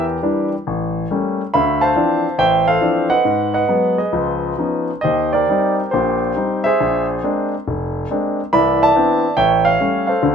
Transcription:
Already playing: E2 E3 G4 A#4
0.23 E3 G3 D4
0.67 A1
1.11 G3 A3 A#3 C#4
1.54 D2 E5 F5 B5
1.81 C5 F5 A5
1.96 E3 F3 C4 D4
2.38 A1 C5 E5 G5
2.67 A4 C5 F5
2.81 E3 F3 C4 D4
3.10 B4 D#5 F#5
3.25 G#2
3.54 B4 D#5 F#5
3.68 F#3 G#3 B3
3.98 G#4 B4 D#5
4.12 C#2 F3
4.58 F3 B3 C#4 D#4
5.01 D#2 G4 C5 D#5
5.33 G4 A#4 D5
5.49 G3 C4 D#4
5.91 A#1 A#2 G4 C5
6.36 G3 C4 D#4
6.64 G#4 C5 E5
6.81 A#1
7.23 G#3 A#3 C4 D4
7.68 F1
8.11 G#3 A#3 C4 D4
8.53 C2 E3 D5 E5 B5
8.82 D5 E5 A5
8.95 E3 B3 C4 D4
9.37 A1 C#5 E5 G5
9.65 C#5 F5
9.80 G3 A3 C#4
10.07 A4 C5 F5
10.23 D2 D3

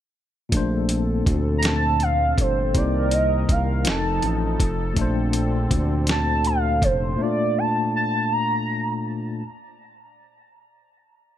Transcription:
0.49 A#1 A#2 D3 A3 C4 A4, kick, closed hi-hat
0.54 D4 C5
0.89 closed hi-hat
1.26 D2, kick, closed hi-hat
1.58 A#5
1.63 A5, snare, closed hi-hat
2.00 F5, closed hi-hat
2.38 G1 C5, kick, closed hi-hat
2.74 C2 C3 D#3 A#3 D#4 A#4 C5 D5, kick, closed hi-hat
3.11 D#5, closed hi-hat
3.49 C2 F5, kick, closed hi-hat
3.84 F1 F3 C4 D#4 A4, snare, closed hi-hat
3.89 A5
4.22 A1, closed hi-hat
4.60 F1, kick, closed hi-hat
4.94 A#1 A#2 D3 A3 C4, kick, closed hi-hat
4.99 D4 C5
5.33 closed hi-hat
5.71 D2, kick, closed hi-hat
6.07 A5, snare, closed hi-hat
6.45 F5, closed hi-hat
6.82 F1 C5, kick, closed hi-hat
7.16 A#2 A3
7.21 D4 F4 D5
7.58 A5
7.96 A5
8.32 A#5

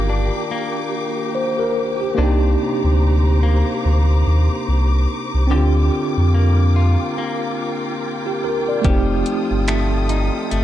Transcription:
Already playing: G1 D#3 A#3 D4 F4 G4 A#4 G5 D6
0.09 D4
0.51 A#3
1.35 C5
1.59 A#4
2.01 G4
2.15 C2 C3 A#3 D4
2.19 D#4 C5 A#5 D6
2.23 G4
2.84 D2
3.43 A#3
3.85 D2
4.27 D#2
4.68 C2
5.34 C2
5.47 D3 C4 D4 A#4
5.51 D2 F4 G4 G5
5.56 G4
6.17 F2
6.34 A#3
6.76 F4
7.18 A#3
8.26 G4
8.44 A#4
8.68 D5
8.81 F1 F3 A3 C4 G4 A4 D#6, kick, closed hi-hat
8.87 D#4 G4
9.26 closed hi-hat
9.51 G1
9.68 A3, finger snap, closed hi-hat
10.09 D#4, closed hi-hat
10.51 G1 A3, closed hi-hat

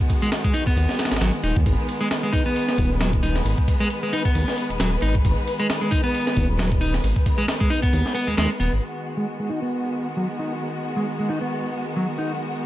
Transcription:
Already playing: D#3 G#3 B3 F#4
0.10 kick, ride
0.22 G#3, ride
0.32 snare, ride
0.44 G#3, kick
0.54 D#4, ride
0.67 B3, kick
0.76 D#2, ride
0.89 snare
0.99 snare, ride
1.05 snare, ride
1.12 G#1, snare, ride
1.16 snare, ride
1.21 G#1 F#3, snare, ride
1.44 D#1 D#4, ride
1.56 D#2, kick
1.66 G#1 B4, kick, ride
1.89 ride
2.01 G#3
2.11 snare, ride
2.23 G#3
2.33 D#4, kick, ride
2.46 B3
2.56 ride
2.69 snare
2.78 D#1, kick, ride
3.01 F#3, snare, open hi-hat
3.13 kick
3.23 D#4, ride
3.36 snare
3.45 G#1, ride
3.58 kick
3.68 kick, ride
3.80 G#3
3.90 ride
4.03 G#3
4.13 D#4, ride
4.25 B3, kick
4.35 D#2, ride
4.48 snare
4.58 ride
4.70 D#1, ride
4.80 D#1 F#3, snare, ride
5.02 G#1 D#4, ride
5.15 kick
5.25 G#1, kick, ride
5.47 ride
5.60 G#3
5.70 snare, ride
5.81 G#3
5.91 D#4, kick, ride
6.04 B3
6.15 ride
6.27 snare
6.37 D#1, kick, ride
6.59 F#3, snare, open hi-hat
6.72 kick
6.81 D#4, ride
6.94 snare
7.04 G#1, ride
7.16 kick
7.26 kick, ride
7.38 G#3, ride
7.48 snare, ride
7.60 G#3, kick
7.70 D#4, ride
7.82 B3, kick
7.93 D#2, ride
8.06 snare
8.15 B3, ride
8.27 D#2 G#3, ride
8.37 D#2 G#3, snare, ride
8.60 D#1 B3, ride
8.73 G#1
8.82 D#3 G#3 B3 F#4
9.17 G#3
9.40 G#3
9.49 D#4
9.62 B3
10.17 F#3
10.39 D#4
10.97 G#3
11.19 G#3
11.29 D#4
11.41 B3
11.96 F#3
12.19 D#4

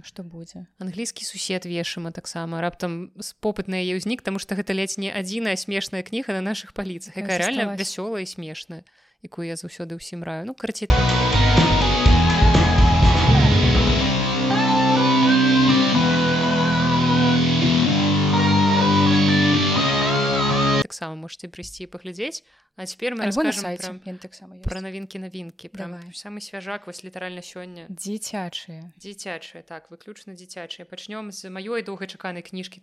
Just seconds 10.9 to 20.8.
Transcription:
Already playing: B2 B3 D#4 F#4 B4 D#5 F#5 D#6
10.97 B1
11.09 D#4, ride
11.33 G#1 B3 A#4, ride
11.57 D#4, snare, ride
11.71 F#1
11.81 F#4 G#4, ride
12.06 E1 E2 E5 G#5 E6, kick, ride
12.30 G#3, ride
12.42 kick
12.54 E1 B3, snare, ride
12.78 E4, kick, ride
12.91 E1
13.03 B3, kick, snare
13.15 snare
13.27 C#2 G#3, high tom
13.39 high tom
13.52 B3, mid tom
13.63 B1, mid tom
13.75 E4, floor tom
13.87 floor tom
13.99 C3 G3 D4 E4 C5
14.03 C4
14.50 A4
14.97 B4
15.23 C5
15.68 G3 C4 D5
15.72 C3
15.92 E2 B2 E3 G#3 B3 B4
17.61 E2 B2 E3
17.85 G2 D3 G3 B3 D4
18.33 A#4
18.81 B4
19.06 C#5
19.29 D5
19.53 G2 D3 G3
19.76 C#3 G#3 C#4 F4 C#5 D#5
20.02 F5
20.50 D#5

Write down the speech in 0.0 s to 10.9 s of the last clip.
што будзе. Англійскі сусед вешама таксама раптам попыт на яе ўзнік таму што гэта ледзь не адзіная смешная кніга на нашых паліцах якая Засталась. вясёлая і смешная якую я заўсёды ўсім раю. Ну карацей